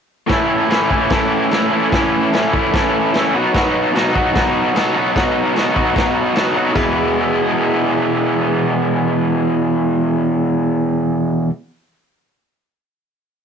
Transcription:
0.27 overdriven electric guitar A2 E3 A3 C#4 E4, kick, snare, crash
0.69 overdriven electric guitar A2 E3 A3 C#4 E4, snare, crash
0.90 overdriven electric guitar A2 E3 A3 C#4 E4, kick
1.10 overdriven electric guitar A2 E3 A3 C#4 E4, kick, snare, crash
1.50 overdriven electric guitar A2 E3 A3 C#4 E4, snare, crash
1.72 overdriven electric guitar A2 E3 A3 C#4 E4
1.92 overdriven electric guitar A2 E3 A3 C#4 E4, kick, snare, crash
2.32 overdriven electric guitar A2 E3 A3 C#4 E4, snare, crash
2.53 overdriven electric guitar A2 E3 A3 C#4 E4, kick
2.72 overdriven electric guitar A2 E3 A3 C#4 E4, kick, snare, crash
3.14 overdriven electric guitar A2 E3 A3 C#4 E4, snare, crash
3.34 overdriven electric guitar B2 F#3 B3 D#4 F#4
3.54 overdriven electric guitar B2 F#3 B3 D#4 F#4, kick, snare, crash
3.93 overdriven electric guitar B2 F#3 B3 D#4 F#4, crash
3.97 snare
4.14 overdriven electric guitar B2 F#3 B3 D#4 F#4, kick
4.33 overdriven electric guitar B2 F#3 B3 D#4 F#4, kick, snare, crash
4.74 overdriven electric guitar B2 F#3 B3 D#4 F#4, snare, crash
4.94 overdriven electric guitar B2 F#3 B3 D#4 F#4
5.14 overdriven electric guitar B2 F#3 B3 D#4 F#4, kick, snare, crash
5.54 overdriven electric guitar B2 F#3 B3 D#4 F#4, snare, crash
5.74 overdriven electric guitar B2 F#3 B3 D#4 F#4, kick
5.93 overdriven electric guitar B2 F#3 B3 D#4 F#4, kick, crash
5.98 snare
6.34 overdriven electric guitar B2 F#3 B3 D#4 F#4, snare, crash
6.55 overdriven electric guitar B2 F#3 B3 D#4 F#4
6.73 overdriven electric guitar E2 B2 E3 G#3 B3, kick, floor tom, splash
6.77 overdriven electric guitar E4

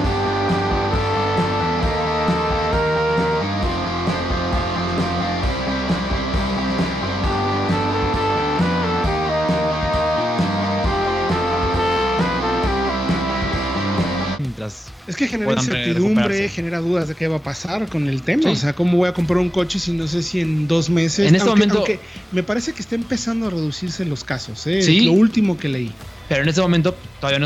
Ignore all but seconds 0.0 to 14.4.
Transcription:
0.04 picked electric bass G1, overdriven electric guitar B3 D4 G4, trumpet G4, kick, open hi-hat
0.26 picked electric bass G1, overdriven electric guitar B3 D4 G4
0.48 picked electric bass G1, overdriven electric guitar B3 D4 G4, snare, open hi-hat
0.70 picked electric bass G1, overdriven electric guitar B3 D4 G4, kick
0.91 picked electric bass G1, overdriven electric guitar B3 D4, trumpet A4, kick, open hi-hat
0.95 overdriven electric guitar G4
1.15 picked electric bass G1, overdriven electric guitar B3 D4 G4
1.37 picked electric bass G1, overdriven electric guitar B3 D4 G4, snare, open hi-hat
1.60 picked electric bass E2, overdriven electric guitar B3 D4 G4
1.81 picked electric bass D#2, overdriven electric guitar A#3 D#4 G4, trumpet A4, kick, open hi-hat
2.05 picked electric bass D#2, overdriven electric guitar A#3 D#4 G4
2.28 picked electric bass D#2, overdriven electric guitar A#3 D#4 G4, snare, open hi-hat
2.50 overdriven electric guitar A#3 D#4 G4, kick
2.72 picked electric bass D#2, overdriven electric guitar A#3 D#4 G4, trumpet A#4, kick, open hi-hat
2.95 picked electric bass D#2, overdriven electric guitar A#3 D#4 G4
3.07 snare
3.17 picked electric bass D#2, overdriven electric guitar A#3 D#4 G4, snare, open hi-hat
3.40 picked electric bass G2, overdriven electric guitar A#3 D#4 G4
3.63 picked electric bass F1, overdriven electric guitar F3 C4 F4 G4, kick, open hi-hat
3.85 picked electric bass F1, overdriven electric guitar F3 C4 F4 G4
4.07 picked electric bass F1, overdriven electric guitar F3 C4 F4 G4, snare, open hi-hat
4.30 picked electric bass F1, overdriven electric guitar F3 C4 F4 G4, kick
4.52 picked electric bass F1, overdriven electric guitar F3 C4 F4 G4, kick, open hi-hat
4.75 picked electric bass F1, overdriven electric guitar F3 C4 F4 G4
4.87 snare
4.98 picked electric bass F1, overdriven electric guitar F3 C4 F4 G4, snare, open hi-hat
5.21 picked electric bass F1, overdriven electric guitar F3 C4 F4 G4
5.42 picked electric bass C2, overdriven electric guitar G3 C4 E4 G4, kick, open hi-hat
5.67 picked electric bass C2, overdriven electric guitar G3 C4 E4 G4
5.89 picked electric bass C2, overdriven electric guitar G3 C4 E4 G4, snare, open hi-hat
6.10 overdriven electric guitar G3 C4 E4 G4, kick
6.34 picked electric bass C2, overdriven electric guitar G3 C4 E4 G4, kick, open hi-hat
6.56 picked electric bass C2, overdriven electric guitar G3 C4 E4 G4
6.68 snare
6.78 picked electric bass C2, overdriven electric guitar G3 C4 E4 G4, snare, open hi-hat
7.01 picked electric bass F#1, overdriven electric guitar G3 C4 E4 G4
7.23 picked electric bass G1, overdriven electric guitar B3 D4 G4, trumpet G4, kick, open hi-hat
7.45 overdriven electric guitar B3 D4 G4
7.68 picked electric bass G1, overdriven electric guitar B3 D4 G4, trumpet A4, snare, open hi-hat
7.90 overdriven electric guitar B3 D4 G4, trumpet A4
8.03 kick
8.13 picked electric bass G1, overdriven electric guitar B3 D4 G4, trumpet A4, kick, open hi-hat
8.35 picked electric bass D2, overdriven electric guitar B3 D4 G4
8.58 picked electric bass F2, overdriven electric guitar B3 D4 G4, trumpet B4, snare, open hi-hat
8.81 overdriven electric guitar B3 D4 G4, trumpet A4
9.04 picked electric bass D#2, overdriven electric guitar A#3 D#4 G4, trumpet G4, kick, open hi-hat
9.25 overdriven electric guitar A#3 D#4 G4
9.30 trumpet D#4
9.48 picked electric bass D#2, overdriven electric guitar A#3 D#4 G4, snare, open hi-hat
9.71 overdriven electric guitar A#3 D#4 G4
9.83 kick
9.93 picked electric bass D#2, overdriven electric guitar A#3 D#4 G4, kick, open hi-hat
10.17 picked electric bass A#2, overdriven electric guitar A#3 D#4 G4
10.38 picked electric bass G2, overdriven electric guitar A#3 D#4 G4, snare, open hi-hat
10.62 overdriven electric guitar A#3 D#4 G4
10.84 picked electric bass F1, overdriven electric guitar F3 C4 F4 G4, trumpet G4, kick, open hi-hat
11.06 overdriven electric guitar F3 C4 F4 G4
11.29 picked electric bass F1, overdriven electric guitar F3 C4 F4 G4, trumpet A4, snare, open hi-hat
11.51 overdriven electric guitar F3 C4 F4 G4
11.63 kick
11.73 picked electric bass F1, overdriven electric guitar F3 C4 F4 G4, trumpet A4, kick, open hi-hat
11.95 picked electric bass C2, overdriven electric guitar F3 C4 F4 G4
12.18 picked electric bass B1, overdriven electric guitar F3 C4 F4 G4, trumpet B4, snare, open hi-hat
12.42 overdriven electric guitar F3 C4 F4 G4, trumpet A4
12.63 picked electric bass C2, overdriven electric guitar G3 C4 E4 G4, kick, open hi-hat
12.68 trumpet G4
12.85 overdriven electric guitar G3 C4 E4 G4, trumpet E4
13.07 picked electric bass C2, overdriven electric guitar G3 C4 E4 G4, snare, open hi-hat
13.29 overdriven electric guitar G3 C4 E4 G4
13.42 kick
13.52 picked electric bass C2, overdriven electric guitar G3 C4 E4 G4, kick, open hi-hat
13.74 picked electric bass G2, overdriven electric guitar G3 C4 E4 G4
13.97 picked electric bass F#1, overdriven electric guitar G3 C4 E4 G4, snare, open hi-hat
14.21 overdriven electric guitar G3 C4 E4 G4

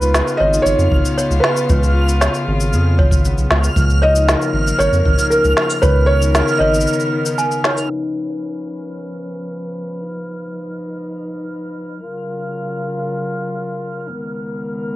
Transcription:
Already playing: analog synth bass C#2, harp C#3 B3 D#4 F4 A#4, string quartet C#3 B3 F4, felt piano B4, synth texture F6
0.02 cabasa
0.14 harp G#4, snare, cabasa
0.28 cabasa
0.37 analog synth bass G#1, harp D#4, toy piano C#5, felt piano D#5
0.53 harp F4, cabasa
0.62 analog synth bass G#1, harp G#4, felt piano C#5, cabasa
0.78 analog synth bass F2, cabasa
0.91 analog synth bass G#1, harp F4, kick
1.05 cabasa
1.18 harp B3, toy piano C#5, cabasa
1.31 analog synth bass C#2, cabasa
1.40 harp F4, felt piano B4, snare
1.56 cabasa
1.69 analog synth bass C#2, harp C#3, kick, cabasa
1.83 cabasa
1.95 harp F4
2.09 cabasa
2.21 harp G#4, toy piano C#5, snare, cabasa
2.34 cabasa
2.47 analog synth bass G#1, harp F4
2.60 cabasa
2.73 analog synth bass F2, harp G#4, cabasa
2.99 analog synth bass G#1, harp F4, toy piano C#5, kick
3.11 kick, cabasa
3.25 harp B3, cabasa
3.38 analog synth bass B1, cabasa
3.51 analog synth bass C#2, harp F4, snare
3.64 cabasa
3.76 analog synth bass C#2, harp C#3, string quartet F3 A#3, kick, cabasa
3.90 cabasa
4.02 harp D#4, toy piano C#5, felt piano D#5
4.16 harp F4, cabasa
4.28 harp A#4, snare, cabasa
4.42 cabasa
4.53 analog synth bass G#1, harp F4
4.67 cabasa
4.79 analog synth bass G#1, harp A#4, felt piano C#5, toy piano C#5, cabasa
4.93 analog synth bass F2, cabasa
5.05 analog synth bass G#1, harp D#4, kick
5.18 harp F4, cabasa
5.30 harp C#4, felt piano A#4, cabasa
5.44 analog synth bass C#2, cabasa
5.57 harp F4, snare
5.70 cabasa
5.82 analog synth bass C#2, harp C#3, string quartet D#3 B3 A#4, felt piano B4, toy piano C#5, kick, cabasa
6.06 harp D#4, felt piano C#5
6.22 cabasa
6.35 harp A#4, snare, cabasa
6.48 cabasa
6.58 analog synth bass G#1, harp D#4, toy piano C#5, felt piano D#5
6.74 cabasa
6.81 cabasa
6.87 harp A#4, cabasa
6.93 cabasa
7.00 cabasa
7.12 harp D#4
7.26 cabasa
7.38 harp B3, toy piano G#5, cabasa
7.52 cabasa
7.64 harp D#4, toy piano C#5, snare
7.77 cabasa
7.89 string quartet F3 C#4 B4, synth texture F6
9.78 cabasa
9.85 cabasa
9.98 string quartet D#4
10.36 cabasa
10.49 cabasa
10.88 cabasa
11.52 cabasa
11.91 cabasa
12.04 string quartet C#3 F#3 F4 A#4
14.10 string quartet C#2 D#3 B3 A#4
14.24 cabasa
14.50 cabasa
14.62 cabasa

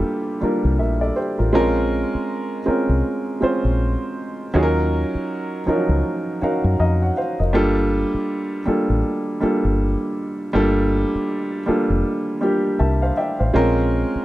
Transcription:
Already playing: upright piano G3 A3 A#3 D4 F4 G4 A4
0.41 upright piano G3 A#3 D4 F4 A#4, muted fingered electric bass stroke
0.65 fingered electric bass C2
0.79 fingered electric bass A#1, upright piano A#4 E5
1.01 upright piano A4 D5
1.16 upright piano G4 C5
1.39 fingered electric bass A1, upright piano F4 A#4
1.53 fingered electric bass A#1, upright piano G#3 C4 C#4 F4 A#4
2.15 muted fingered electric bass stroke
2.66 upright piano G#3 C4 C#4 F4 A#4, muted fingered electric bass stroke
2.89 fingered electric bass C2
3.41 upright piano G#3 C4 C#4 F4 C5, muted fingered electric bass stroke
3.65 fingered electric bass A#1
4.54 fingered electric bass D#2, upright piano F#3 C#4 D#4 F4 G#4
4.63 upright piano A#4
5.15 muted fingered electric bass stroke
5.66 upright piano F3 C#4 D#4 F4 A#4, muted fingered electric bass stroke
5.73 upright piano F#3
5.89 fingered electric bass C#2
6.41 upright piano C#4 D#4 F#4 A#4 F5 F#5, muted fingered electric bass stroke
6.64 fingered electric bass F#2
6.80 fingered electric bass F2, upright piano D#5 F5 A#5
7.02 upright piano C#5 F#5
7.17 upright piano C5 F5
7.40 fingered electric bass F1, upright piano A#4 D#5
7.53 fingered electric bass G1, upright piano G3 A#3 D4 F4 A4
8.14 muted fingered electric bass stroke
8.66 upright piano G3 A#3 D4 F4 A4, muted fingered electric bass stroke
8.90 fingered electric bass A1
9.40 upright piano G3 A#3 D4 F4 A4, muted fingered electric bass stroke
9.65 fingered electric bass G1
10.53 fingered electric bass G1, upright piano G3 A#3 D4 F4 A4
11.15 muted fingered electric bass stroke
11.66 upright piano G3 A#3 D4 F4 A4, muted fingered electric bass stroke
11.90 fingered electric bass F1
12.41 upright piano G3 A#3 D4 F4 G4
12.79 fingered electric bass C2, upright piano A#4 E5 A5
13.02 upright piano C5 F5
13.17 upright piano D5 E5 G5
13.39 fingered electric bass A1, upright piano C5 F5
13.54 fingered electric bass A#1, upright piano G#3 C4 C#4 F4 A#4
14.15 muted fingered electric bass stroke

